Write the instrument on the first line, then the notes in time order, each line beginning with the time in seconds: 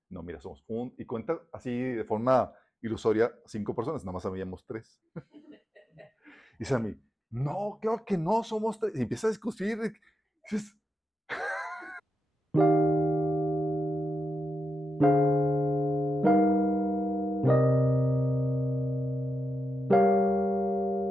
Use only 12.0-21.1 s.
tine electric piano
12.54 D#3 D#4 G4
12.59 D5 F5
15.00 D3 D4 G#4 C5 F5
16.23 G3 D#4 A#4 B4 F5
17.43 C3 C4 A#4
17.48 D5 D#5
19.90 G3 G4 A#4 C#5 F5